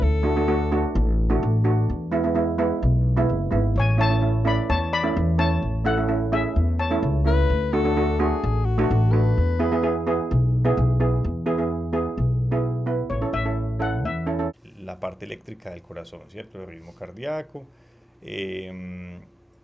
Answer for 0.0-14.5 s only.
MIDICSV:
0, 0, Header, 1, 5, 480
1, 0, Start_track
1, 0, Key_signature, 3, "major"
1, 0, Tempo, 467654
1, 22, Time_signature, 4, 2, 24, 8
1, 14916, End_track
2, 0, Start_track
2, 0, Title_t, "Steel pan"
2, 0, Program_c, 0, 114
2, 3876, Note_on_c, 0, 73, 76
2, 3896, Note_on_c, 0, 80, 99
2, 4087, Note_off_c, 0, 73, 0
2, 4099, Note_on_c, 0, 73, 76
2, 4115, Note_on_c, 0, 81, 108
2, 4122, Note_off_c, 0, 80, 0
2, 4544, Note_off_c, 0, 73, 0
2, 4552, Note_off_c, 0, 81, 0
2, 4583, Note_on_c, 0, 74, 71
2, 4591, Note_on_c, 0, 83, 94
2, 4802, Note_off_c, 0, 74, 0
2, 4820, Note_on_c, 0, 73, 76
2, 4822, Note_on_c, 0, 81, 112
2, 4830, Note_off_c, 0, 83, 0
2, 5041, Note_off_c, 0, 73, 0
2, 5059, Note_on_c, 0, 74, 83
2, 5064, Note_on_c, 0, 83, 99
2, 5065, Note_off_c, 0, 81, 0
2, 5503, Note_off_c, 0, 74, 0
2, 5531, Note_on_c, 0, 73, 74
2, 5532, Note_on_c, 0, 81, 103
2, 5553, Note_off_c, 0, 83, 0
2, 5978, Note_off_c, 0, 73, 0
2, 6017, Note_on_c, 0, 69, 74
2, 6017, Note_on_c, 0, 78, 92
2, 6027, Note_off_c, 0, 81, 0
2, 6462, Note_off_c, 0, 69, 0
2, 6496, Note_on_c, 0, 76, 88
2, 6505, Note_on_c, 0, 68, 69
2, 6510, Note_off_c, 0, 78, 0
2, 6945, Note_off_c, 0, 68, 0
2, 6974, Note_on_c, 0, 81, 84
2, 6982, Note_on_c, 0, 73, 67
2, 6989, Note_off_c, 0, 76, 0
2, 7420, Note_off_c, 0, 81, 0
2, 7424, Note_off_c, 0, 73, 0
2, 13443, Note_on_c, 0, 73, 80
2, 13687, Note_on_c, 0, 76, 82
2, 13696, Note_off_c, 0, 73, 0
2, 14183, Note_on_c, 0, 78, 90
2, 14186, Note_off_c, 0, 76, 0
2, 14290, Note_off_c, 0, 78, 0
2, 14424, Note_on_c, 0, 76, 86
2, 14903, Note_off_c, 0, 76, 0
2, 14916, End_track
3, 0, Start_track
3, 0, Title_t, "Alto saxophone"
3, 0, Program_c, 1, 65
3, 37, Note_on_c, 1, 69, 93
3, 988, Note_off_c, 1, 69, 0
3, 7461, Note_on_c, 1, 71, 119
3, 7938, Note_on_c, 1, 69, 104
3, 7953, Note_off_c, 1, 71, 0
3, 8413, Note_on_c, 1, 68, 94
3, 8428, Note_off_c, 1, 69, 0
3, 8884, Note_on_c, 1, 66, 94
3, 8899, Note_off_c, 1, 68, 0
3, 9363, Note_on_c, 1, 71, 100
3, 9378, Note_off_c, 1, 66, 0
3, 10326, Note_off_c, 1, 71, 0
3, 14916, End_track
4, 0, Start_track
4, 0, Title_t, "Steel pan"
4, 0, Program_c, 2, 114
4, 235, Note_on_c, 2, 57, 89
4, 242, Note_on_c, 2, 62, 85
4, 248, Note_on_c, 2, 66, 90
4, 323, Note_off_c, 2, 57, 0
4, 326, Note_off_c, 2, 62, 0
4, 330, Note_off_c, 2, 66, 0
4, 372, Note_on_c, 2, 57, 86
4, 375, Note_on_c, 2, 62, 78
4, 379, Note_on_c, 2, 66, 87
4, 448, Note_off_c, 2, 57, 0
4, 449, Note_off_c, 2, 62, 0
4, 451, Note_off_c, 2, 66, 0
4, 491, Note_on_c, 2, 57, 89
4, 495, Note_on_c, 2, 66, 99
4, 497, Note_on_c, 2, 62, 78
4, 644, Note_off_c, 2, 57, 0
4, 645, Note_off_c, 2, 66, 0
4, 647, Note_off_c, 2, 62, 0
4, 736, Note_on_c, 2, 57, 91
4, 738, Note_on_c, 2, 62, 85
4, 742, Note_on_c, 2, 66, 102
4, 1103, Note_off_c, 2, 57, 0
4, 1103, Note_off_c, 2, 62, 0
4, 1106, Note_off_c, 2, 66, 0
4, 1332, Note_on_c, 2, 57, 92
4, 1334, Note_on_c, 2, 62, 87
4, 1341, Note_on_c, 2, 66, 96
4, 1553, Note_off_c, 2, 57, 0
4, 1554, Note_off_c, 2, 62, 0
4, 1557, Note_off_c, 2, 66, 0
4, 1685, Note_on_c, 2, 57, 72
4, 1688, Note_on_c, 2, 62, 83
4, 1693, Note_on_c, 2, 66, 92
4, 1932, Note_off_c, 2, 57, 0
4, 1933, Note_off_c, 2, 62, 0
4, 1935, Note_off_c, 2, 66, 0
4, 2171, Note_on_c, 2, 56, 85
4, 2171, Note_on_c, 2, 59, 72
4, 2179, Note_on_c, 2, 64, 108
4, 2250, Note_off_c, 2, 56, 0
4, 2250, Note_off_c, 2, 59, 0
4, 2253, Note_off_c, 2, 64, 0
4, 2295, Note_on_c, 2, 56, 77
4, 2299, Note_on_c, 2, 59, 75
4, 2303, Note_on_c, 2, 64, 86
4, 2368, Note_off_c, 2, 56, 0
4, 2370, Note_off_c, 2, 59, 0
4, 2372, Note_off_c, 2, 64, 0
4, 2408, Note_on_c, 2, 56, 84
4, 2415, Note_on_c, 2, 59, 79
4, 2418, Note_on_c, 2, 64, 100
4, 2561, Note_off_c, 2, 56, 0
4, 2564, Note_off_c, 2, 59, 0
4, 2566, Note_off_c, 2, 64, 0
4, 2651, Note_on_c, 2, 56, 99
4, 2655, Note_on_c, 2, 59, 93
4, 2656, Note_on_c, 2, 64, 106
4, 3019, Note_off_c, 2, 56, 0
4, 3021, Note_off_c, 2, 59, 0
4, 3021, Note_off_c, 2, 64, 0
4, 3250, Note_on_c, 2, 56, 87
4, 3256, Note_on_c, 2, 59, 77
4, 3257, Note_on_c, 2, 64, 112
4, 3471, Note_off_c, 2, 56, 0
4, 3474, Note_off_c, 2, 59, 0
4, 3474, Note_off_c, 2, 64, 0
4, 3599, Note_on_c, 2, 56, 73
4, 3604, Note_on_c, 2, 59, 68
4, 3610, Note_on_c, 2, 64, 89
4, 3847, Note_off_c, 2, 56, 0
4, 3850, Note_off_c, 2, 59, 0
4, 3853, Note_off_c, 2, 64, 0
4, 4081, Note_on_c, 2, 57, 73
4, 4085, Note_on_c, 2, 61, 64
4, 4087, Note_on_c, 2, 64, 87
4, 4163, Note_off_c, 2, 57, 0
4, 4166, Note_off_c, 2, 61, 0
4, 4167, Note_off_c, 2, 64, 0
4, 4208, Note_on_c, 2, 57, 69
4, 4212, Note_on_c, 2, 61, 62
4, 4215, Note_on_c, 2, 64, 71
4, 4284, Note_off_c, 2, 57, 0
4, 4286, Note_off_c, 2, 61, 0
4, 4287, Note_off_c, 2, 64, 0
4, 4326, Note_on_c, 2, 57, 68
4, 4327, Note_on_c, 2, 61, 61
4, 4331, Note_on_c, 2, 64, 76
4, 4479, Note_off_c, 2, 57, 0
4, 4479, Note_off_c, 2, 61, 0
4, 4481, Note_off_c, 2, 64, 0
4, 4564, Note_on_c, 2, 57, 76
4, 4567, Note_on_c, 2, 61, 74
4, 4567, Note_on_c, 2, 64, 92
4, 4934, Note_off_c, 2, 57, 0
4, 4936, Note_off_c, 2, 61, 0
4, 4936, Note_off_c, 2, 64, 0
4, 5164, Note_on_c, 2, 57, 80
4, 5166, Note_on_c, 2, 61, 81
4, 5169, Note_on_c, 2, 64, 93
4, 5387, Note_off_c, 2, 57, 0
4, 5388, Note_off_c, 2, 61, 0
4, 5389, Note_off_c, 2, 64, 0
4, 5525, Note_on_c, 2, 57, 66
4, 5531, Note_on_c, 2, 61, 67
4, 5533, Note_on_c, 2, 64, 80
4, 5819, Note_off_c, 2, 57, 0
4, 5823, Note_off_c, 2, 61, 0
4, 5824, Note_off_c, 2, 64, 0
4, 6000, Note_on_c, 2, 57, 73
4, 6004, Note_on_c, 2, 61, 65
4, 6010, Note_on_c, 2, 64, 90
4, 6082, Note_off_c, 2, 57, 0
4, 6084, Note_off_c, 2, 61, 0
4, 6087, Note_off_c, 2, 64, 0
4, 6128, Note_on_c, 2, 57, 73
4, 6132, Note_on_c, 2, 61, 59
4, 6135, Note_on_c, 2, 64, 74
4, 6202, Note_off_c, 2, 57, 0
4, 6204, Note_off_c, 2, 61, 0
4, 6206, Note_off_c, 2, 64, 0
4, 6240, Note_on_c, 2, 57, 69
4, 6241, Note_on_c, 2, 61, 69
4, 6247, Note_on_c, 2, 64, 82
4, 6395, Note_off_c, 2, 57, 0
4, 6395, Note_off_c, 2, 61, 0
4, 6398, Note_off_c, 2, 64, 0
4, 6487, Note_on_c, 2, 57, 78
4, 6489, Note_on_c, 2, 61, 71
4, 6496, Note_on_c, 2, 64, 85
4, 6855, Note_off_c, 2, 57, 0
4, 6856, Note_off_c, 2, 61, 0
4, 6859, Note_off_c, 2, 64, 0
4, 7089, Note_on_c, 2, 57, 85
4, 7093, Note_on_c, 2, 61, 79
4, 7097, Note_on_c, 2, 64, 92
4, 7308, Note_off_c, 2, 57, 0
4, 7310, Note_off_c, 2, 61, 0
4, 7312, Note_off_c, 2, 64, 0
4, 7437, Note_on_c, 2, 57, 72
4, 7446, Note_on_c, 2, 61, 60
4, 7450, Note_on_c, 2, 64, 82
4, 7685, Note_off_c, 2, 57, 0
4, 7689, Note_off_c, 2, 61, 0
4, 7691, Note_off_c, 2, 64, 0
4, 7933, Note_on_c, 2, 57, 84
4, 7936, Note_on_c, 2, 62, 85
4, 7940, Note_on_c, 2, 66, 97
4, 8008, Note_off_c, 2, 57, 0
4, 8009, Note_off_c, 2, 62, 0
4, 8011, Note_off_c, 2, 66, 0
4, 8053, Note_on_c, 2, 57, 77
4, 8058, Note_on_c, 2, 62, 78
4, 8062, Note_on_c, 2, 66, 88
4, 8124, Note_off_c, 2, 57, 0
4, 8126, Note_off_c, 2, 62, 0
4, 8129, Note_off_c, 2, 66, 0
4, 8175, Note_on_c, 2, 57, 88
4, 8177, Note_on_c, 2, 62, 78
4, 8183, Note_on_c, 2, 66, 105
4, 8321, Note_off_c, 2, 57, 0
4, 8322, Note_off_c, 2, 62, 0
4, 8325, Note_off_c, 2, 66, 0
4, 8407, Note_on_c, 2, 57, 96
4, 8412, Note_on_c, 2, 62, 88
4, 8416, Note_on_c, 2, 66, 105
4, 8774, Note_off_c, 2, 57, 0
4, 8777, Note_off_c, 2, 62, 0
4, 8778, Note_off_c, 2, 66, 0
4, 9012, Note_on_c, 2, 57, 98
4, 9018, Note_on_c, 2, 62, 89
4, 9022, Note_on_c, 2, 66, 111
4, 9229, Note_off_c, 2, 57, 0
4, 9232, Note_off_c, 2, 62, 0
4, 9233, Note_off_c, 2, 66, 0
4, 9370, Note_on_c, 2, 57, 85
4, 9371, Note_on_c, 2, 62, 70
4, 9375, Note_on_c, 2, 66, 84
4, 9610, Note_off_c, 2, 57, 0
4, 9610, Note_off_c, 2, 62, 0
4, 9612, Note_off_c, 2, 66, 0
4, 9847, Note_on_c, 2, 59, 84
4, 9848, Note_on_c, 2, 64, 80
4, 9853, Note_on_c, 2, 68, 89
4, 9924, Note_off_c, 2, 59, 0
4, 9924, Note_off_c, 2, 64, 0
4, 9927, Note_off_c, 2, 68, 0
4, 9974, Note_on_c, 2, 59, 82
4, 9974, Note_on_c, 2, 64, 77
4, 9980, Note_on_c, 2, 68, 86
4, 10043, Note_off_c, 2, 64, 0
4, 10044, Note_off_c, 2, 59, 0
4, 10047, Note_off_c, 2, 68, 0
4, 10086, Note_on_c, 2, 59, 82
4, 10091, Note_on_c, 2, 64, 80
4, 10095, Note_on_c, 2, 68, 94
4, 10236, Note_off_c, 2, 59, 0
4, 10238, Note_off_c, 2, 64, 0
4, 10240, Note_off_c, 2, 68, 0
4, 10333, Note_on_c, 2, 59, 94
4, 10338, Note_on_c, 2, 64, 81
4, 10340, Note_on_c, 2, 68, 102
4, 10696, Note_off_c, 2, 59, 0
4, 10699, Note_off_c, 2, 64, 0
4, 10700, Note_off_c, 2, 68, 0
4, 10928, Note_on_c, 2, 59, 98
4, 10931, Note_on_c, 2, 64, 86
4, 10937, Note_on_c, 2, 68, 107
4, 11146, Note_off_c, 2, 59, 0
4, 11148, Note_off_c, 2, 64, 0
4, 11151, Note_off_c, 2, 68, 0
4, 11288, Note_on_c, 2, 59, 71
4, 11292, Note_on_c, 2, 64, 66
4, 11294, Note_on_c, 2, 68, 88
4, 11529, Note_off_c, 2, 59, 0
4, 11531, Note_off_c, 2, 64, 0
4, 11532, Note_off_c, 2, 68, 0
4, 11763, Note_on_c, 2, 59, 82
4, 11765, Note_on_c, 2, 64, 74
4, 11768, Note_on_c, 2, 68, 95
4, 11841, Note_off_c, 2, 59, 0
4, 11843, Note_off_c, 2, 64, 0
4, 11844, Note_off_c, 2, 68, 0
4, 11884, Note_on_c, 2, 59, 68
4, 11890, Note_on_c, 2, 64, 69
4, 11891, Note_on_c, 2, 68, 80
4, 12105, Note_off_c, 2, 59, 0
4, 12108, Note_off_c, 2, 64, 0
4, 12108, Note_off_c, 2, 68, 0
4, 12241, Note_on_c, 2, 59, 77
4, 12243, Note_on_c, 2, 64, 72
4, 12248, Note_on_c, 2, 68, 98
4, 12611, Note_off_c, 2, 59, 0
4, 12612, Note_off_c, 2, 64, 0
4, 12615, Note_off_c, 2, 68, 0
4, 12844, Note_on_c, 2, 59, 74
4, 12849, Note_on_c, 2, 64, 81
4, 12850, Note_on_c, 2, 68, 82
4, 13066, Note_off_c, 2, 59, 0
4, 13068, Note_off_c, 2, 64, 0
4, 13069, Note_off_c, 2, 68, 0
4, 13201, Note_on_c, 2, 59, 70
4, 13208, Note_on_c, 2, 64, 67
4, 13208, Note_on_c, 2, 71, 76
4, 13447, Note_off_c, 2, 59, 0
4, 13450, Note_off_c, 2, 64, 0
4, 13450, Note_off_c, 2, 71, 0
4, 13564, Note_on_c, 2, 64, 55
4, 13565, Note_on_c, 2, 61, 68
4, 13567, Note_on_c, 2, 69, 74
4, 13711, Note_off_c, 2, 64, 0
4, 13712, Note_off_c, 2, 61, 0
4, 13713, Note_off_c, 2, 69, 0
4, 13803, Note_on_c, 2, 61, 60
4, 13808, Note_on_c, 2, 64, 62
4, 13812, Note_on_c, 2, 69, 67
4, 14026, Note_off_c, 2, 61, 0
4, 14029, Note_off_c, 2, 64, 0
4, 14031, Note_off_c, 2, 69, 0
4, 14158, Note_on_c, 2, 61, 65
4, 14164, Note_on_c, 2, 64, 66
4, 14165, Note_on_c, 2, 69, 78
4, 14457, Note_off_c, 2, 61, 0
4, 14460, Note_off_c, 2, 64, 0
4, 14460, Note_off_c, 2, 69, 0
4, 14640, Note_on_c, 2, 61, 73
4, 14645, Note_on_c, 2, 69, 75
4, 14647, Note_on_c, 2, 64, 73
4, 14723, Note_off_c, 2, 61, 0
4, 14725, Note_off_c, 2, 69, 0
4, 14726, Note_off_c, 2, 64, 0
4, 14767, Note_on_c, 2, 61, 76
4, 14773, Note_on_c, 2, 64, 59
4, 14773, Note_on_c, 2, 69, 78
4, 14916, Note_off_c, 2, 61, 0
4, 14916, Note_off_c, 2, 64, 0
4, 14916, Note_off_c, 2, 69, 0
4, 14916, End_track
5, 0, Start_track
5, 0, Title_t, "Upright bass"
5, 0, Program_c, 3, 32
5, 19, Note_on_c, 3, 38, 97
5, 853, Note_off_c, 3, 38, 0
5, 978, Note_on_c, 3, 33, 115
5, 1395, Note_off_c, 3, 33, 0
5, 1465, Note_on_c, 3, 33, 110
5, 1879, Note_off_c, 3, 33, 0
5, 1945, Note_on_c, 3, 40, 91
5, 2775, Note_off_c, 3, 40, 0
5, 2900, Note_on_c, 3, 35, 103
5, 3316, Note_off_c, 3, 35, 0
5, 3380, Note_on_c, 3, 30, 85
5, 3595, Note_off_c, 3, 30, 0
5, 3616, Note_on_c, 3, 32, 86
5, 3832, Note_off_c, 3, 32, 0
5, 3855, Note_on_c, 3, 33, 95
5, 4689, Note_off_c, 3, 33, 0
5, 4820, Note_on_c, 3, 40, 98
5, 5234, Note_off_c, 3, 40, 0
5, 5302, Note_on_c, 3, 40, 110
5, 5716, Note_off_c, 3, 40, 0
5, 5772, Note_on_c, 3, 33, 85
5, 6606, Note_off_c, 3, 33, 0
5, 6733, Note_on_c, 3, 40, 99
5, 7150, Note_off_c, 3, 40, 0
5, 7211, Note_on_c, 3, 37, 104
5, 7629, Note_off_c, 3, 37, 0
5, 7695, Note_on_c, 3, 38, 89
5, 8527, Note_off_c, 3, 38, 0
5, 8658, Note_on_c, 3, 33, 107
5, 9072, Note_off_c, 3, 33, 0
5, 9140, Note_on_c, 3, 33, 105
5, 9553, Note_off_c, 3, 33, 0
5, 9623, Note_on_c, 3, 40, 89
5, 10451, Note_off_c, 3, 40, 0
5, 10582, Note_on_c, 3, 35, 105
5, 10994, Note_off_c, 3, 35, 0
5, 11058, Note_on_c, 3, 35, 104
5, 11472, Note_off_c, 3, 35, 0
5, 11541, Note_on_c, 3, 40, 97
5, 12371, Note_off_c, 3, 40, 0
5, 12497, Note_on_c, 3, 35, 91
5, 13330, Note_off_c, 3, 35, 0
5, 13447, Note_on_c, 3, 33, 84
5, 13559, Note_off_c, 3, 33, 0
5, 13681, Note_on_c, 3, 33, 86
5, 14412, Note_off_c, 3, 33, 0
5, 14412, Note_on_c, 3, 40, 86
5, 14916, Note_off_c, 3, 40, 0
5, 14916, End_track
0, 0, End_of_file